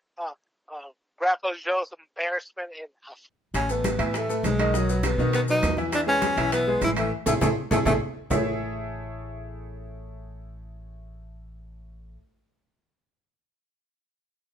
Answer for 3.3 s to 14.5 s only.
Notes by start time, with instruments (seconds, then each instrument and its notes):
3.54 upright bass A1, tenor saxophone C#4, high bongo, high conga, high timbale, maracas
3.69 grand piano A3 A4 B4, tenor saxophone B3, high conga, maracas
3.84 high bongo, high conga, high timbale, maracas
3.99 upright bass A2, grand piano E3 E4 E5, high bongo, high conga, high timbale, maracas
4.14 tenor saxophone A3, high bongo, high conga, high timbale, maracas
4.29 grand piano A3 A4 B4, high bongo, high conga, maracas
4.43 upright bass B1, tenor saxophone G#3, high bongo, low bongo, high conga, high timbale, maracas
4.59 grand piano D#3 D#4 D#5, high bongo, high conga, high timbale, maracas
4.74 grand piano D#3 D#4 D#5, tenor saxophone F#3, high bongo, high conga, maracas
4.88 grand piano F#3 F#4 B4, high conga, maracas
5.03 tenor saxophone B3, high bongo, high conga, high timbale, maracas
5.18 upright bass B2, grand piano D#3 D#4 D#5, high bongo, high conga, maracas
5.33 tenor saxophone B3, high bongo, high conga, high timbale, maracas
5.48 grand piano F#3 F#4 B4, tenor saxophone D#4, high bongo, high conga, maracas
5.63 upright bass E2, high bongo, low bongo, high conga, high timbale, low timbale, maracas
5.77 grand piano E3 E4 E5, high bongo, high conga, maracas
5.92 tenor saxophone D4, high bongo, high conga, high timbale, maracas
6.06 grand piano G#3 G#4 B4, tenor saxophone C#4, high conga
6.22 high bongo, high conga, high timbale, maracas
6.37 upright bass B1, grand piano E3 E4 E5, high bongo, high conga, high timbale, maracas
6.52 tenor saxophone B3, high bongo, high conga, high timbale, maracas
6.67 grand piano G#3 G#4 B4, high bongo, high conga
6.81 upright bass A1, tenor saxophone E4, high bongo, low bongo, high conga, high timbale, maracas
6.96 grand piano E3 E4 E5, tenor saxophone A3, high bongo, high conga, high timbale, maracas
7.26 upright bass A1, tenor saxophone A3, grand piano E4 G#4 A4, low bongo, low conga, high timbale, maracas
7.41 upright bass A1, tenor saxophone A3, grand piano E4 G#4 A4, low bongo, low conga, high timbale, maracas
7.71 upright bass A1, tenor saxophone A3, grand piano E4 G#4 A4, low bongo, low conga, high timbale, maracas
7.85 upright bass A1, tenor saxophone A3, grand piano E4 G#4 A4, low bongo, low conga, high timbale, maracas
8.30 upright bass A1, grand piano A3 E4 G#4 A4 C#5 E5, low bongo, low conga, low timbale, maracas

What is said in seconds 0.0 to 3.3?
uh, uh, Grandpa Joe's embarrassment in